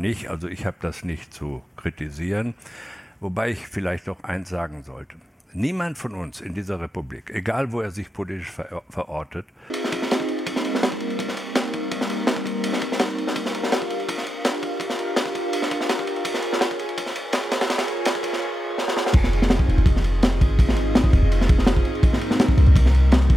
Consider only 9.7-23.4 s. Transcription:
9.74 ride medium
9.84 snare soft
9.92 kick loud
9.92 ride medium
10.02 snare soft
10.11 snare medium
10.11 ride medium
10.20 kick medium
10.28 ride medium
10.38 ride soft
10.47 kick loud
10.47 ride medium
10.56 snare medium
10.65 ride medium
10.75 snare medium
10.83 snare loud
10.83 ride medium
10.92 kick loud
11.00 ride medium
11.10 ride soft
11.19 kick loud
11.19 ride medium
11.28 snare soft
11.37 ride medium
11.55 snare loud
11.55 ride medium
11.65 ride soft
11.73 kick loud
11.73 ride medium
11.91 kick loud
11.91 ride medium
12.01 snare medium
12.10 ride medium
12.27 snare loud
12.27 ride medium
12.36 kick medium
12.46 kick loud
12.46 ride medium
12.64 ride medium
12.73 snare soft
12.81 kick medium
12.81 ride medium
12.92 snare medium
12.99 snare loud
12.99 ride medium
13.18 ride medium
13.27 snare medium
13.36 kick loud
13.36 ride medium
13.46 snare soft
13.55 ride medium
13.63 snare medium
13.72 snare loud
13.72 ride medium
13.82 kick loud
13.90 ride medium
14.00 ride soft
14.09 kick loud
14.09 ride medium
14.18 snare soft
14.27 ride medium
14.45 snare loud
14.45 ride medium
14.54 ride soft
14.63 kick medium
14.63 ride medium
14.80 kick loud
14.80 ride medium
14.90 snare soft
14.99 ride medium
15.16 snare loud
15.16 ride medium
15.26 kick medium
15.35 kick medium
15.35 ride medium
15.53 ride medium
15.62 snare soft
15.71 kick loud
15.71 ride medium
15.81 snare soft
15.89 snare loud
15.89 ride medium
15.99 kick loud
16.07 ride medium
16.16 ride soft
16.25 kick loud
16.25 ride medium
16.34 snare soft
16.42 ride medium
16.53 snare medium
16.61 snare loud
16.61 ride medium
16.71 kick medium
16.79 ride medium
16.89 ride soft
16.98 kick loud
16.98 ride medium
17.06 snare soft
17.16 ride medium
17.33 snare loud
17.33 ride medium
17.43 ride soft
17.51 snare medium
17.51 ride medium
17.61 snare loud
17.61 ride medium
17.70 snare loud
17.70 ride medium
17.78 snare loud
17.78 ride medium
17.88 ride medium
18.05 snare loud
18.05 ride loud
18.15 kick loud
18.23 kick medium
18.23 ride medium
18.33 snare soft
18.78 snare medium
18.88 snare medium
18.97 snare medium
19.06 snare medium
19.13 19.58 F1 loud
19.13 kick loud
19.13 crash loud
19.13 ride medium
19.24 snare medium
19.33 ride medium
19.42 snare medium
19.50 snare loud
19.50 ride medium
19.59 kick loud
19.68 19.77 D#1 medium
19.68 ride medium
19.78 20.43 F1 loud
19.78 ride soft
19.86 kick loud
19.86 ride medium
19.96 snare soft
20.04 ride medium
20.23 snare loud
20.23 ride medium
20.32 ride soft
20.41 21.12 G#1 medium
20.41 kick medium
20.41 ride medium
20.59 kick loud
20.59 ride medium
20.69 snare medium
20.76 ride medium
20.95 snare loud
20.95 ride medium
21.04 kick medium
21.13 21.22 D#1 medium
21.13 kick medium
21.13 ride medium
21.23 21.84 F1 loud
21.32 ride medium
21.41 snare soft
21.49 kick loud
21.49 ride medium
21.59 snare soft
21.67 snare loud
21.67 ride medium
21.77 kick medium
21.85 ride medium
21.95 ride soft
22.03 kick loud
22.03 ride medium
22.13 snare soft
22.21 ride medium
22.31 snare medium
22.39 snare loud
22.39 ride medium
22.49 kick loud
22.58 22.66 C2 loud
22.58 ride medium
22.66 23.28 C2 loud
22.66 ride soft
22.76 kick loud
22.76 ride medium
22.86 snare soft
22.94 ride medium
23.12 snare loud
23.12 ride medium
23.22 ride soft
23.30 kick loud
23.30 ride medium

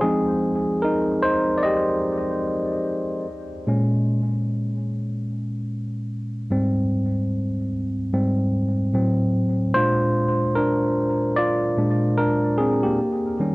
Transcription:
0.01 0.59 F3 medium
0.01 0.59 G#3 soft
0.01 0.79 C4 medium
0.01 0.60 D#4 medium
0.01 0.78 G#4 medium
0.82 1.21 D#4 medium
0.82 1.24 A#4 medium
1.22 1.57 D#4 medium
1.22 1.55 C5 medium
1.58 1.63 D5 medium
1.63 2.82 G4 medium
1.63 2.81 D#5 loud
3.67 6.46 A#2 medium
3.67 6.47 G#3 soft
3.67 6.47 C#4 medium
6.50 7.68 G#2 medium
6.50 7.68 G3 medium
6.50 7.68 C4 medium
8.13 8.49 G#2 medium
8.13 8.49 G3 soft
8.13 8.50 C4 medium
8.94 9.51 A2 medium
8.94 9.51 F#3 medium
8.94 9.52 C4 medium
9.74 10.32 A#2 medium
9.74 10.32 G#3 medium
9.74 10.33 D4 medium
9.74 10.52 F4 medium
9.74 10.58 C5 loud
10.55 11.33 D4 medium
10.55 11.39 A#4 loud
11.36 12.14 F4 medium
11.36 12.13 D5 loud
11.78 12.14 A#2 medium
11.78 12.14 G#3 soft
11.78 12.14 D4 medium
12.18 12.56 D4 medium
12.18 12.59 A#4 medium
12.58 12.82 C4 medium
12.58 12.84 G#4 medium
12.83 13.54 A#3 medium
12.83 13.54 G4 medium
13.40 13.54 D#3 medium
13.40 13.54 G3 medium
13.40 13.54 C#4 medium

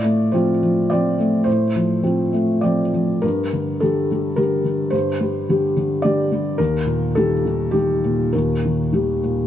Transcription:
0.00 1.42 A2 soft
0.00 0.49 A3 soft
0.00 0.32 D5 medium
0.32 0.59 F3 soft
0.32 0.59 C4 soft
0.32 0.60 F4 soft
0.32 0.89 C5 medium
0.63 0.91 F3 soft
0.90 1.17 F3 soft
0.90 1.16 C4 soft
0.90 1.17 F4 soft
0.90 1.46 D5 medium
1.19 1.64 A3 soft
1.44 3.19 A2 soft
1.44 2.63 C5 medium
1.76 2.02 F3 soft
2.03 2.31 F3 soft
2.03 2.31 C4 soft
2.03 2.31 F4 soft
2.33 2.81 A3 soft
2.61 2.90 F3 soft
2.61 2.90 C4 soft
2.61 2.91 F4 soft
2.61 3.22 D5 medium
2.94 3.23 F3 soft
3.22 4.89 G2 soft
3.22 3.81 A#4 medium
3.53 3.81 D3 soft
3.80 4.07 D3 soft
3.80 4.07 G3 soft
3.80 4.08 G4 soft
3.80 4.37 A4 medium
4.12 4.36 G3 soft
4.36 4.62 D3 soft
4.36 4.63 G3 soft
4.36 4.63 G4 soft
4.36 4.92 A#4 medium
4.64 5.09 D3 soft
4.90 6.55 G2 soft
4.90 5.75 C5 medium
5.21 5.48 G3 soft
5.49 5.74 D3 soft
5.49 5.74 G3 soft
5.49 5.74 G4 soft
5.77 6.03 D3 soft
6.02 6.29 D3 soft
6.02 6.29 G3 soft
6.02 6.29 G4 soft
6.02 6.58 D5 medium
6.32 6.59 G3 soft
6.58 8.29 D#2 soft
6.58 7.15 A#4 medium
6.86 7.32 A#2 soft
7.15 7.42 D#3 soft
7.15 7.42 G3 soft
7.15 7.42 G4 soft
7.15 7.73 A4 medium
7.45 7.72 D#3 soft
7.71 8.00 D#3 soft
7.71 8.00 G3 soft
7.71 8.32 G4 medium
8.05 8.52 A#2 soft
8.33 9.47 D#2 soft
8.33 9.47 A#4 soft
8.65 8.91 D#3 soft
8.92 9.19 D#3 soft
8.92 9.19 G3 soft
8.92 9.20 G4 soft
9.24 9.47 A#2 soft

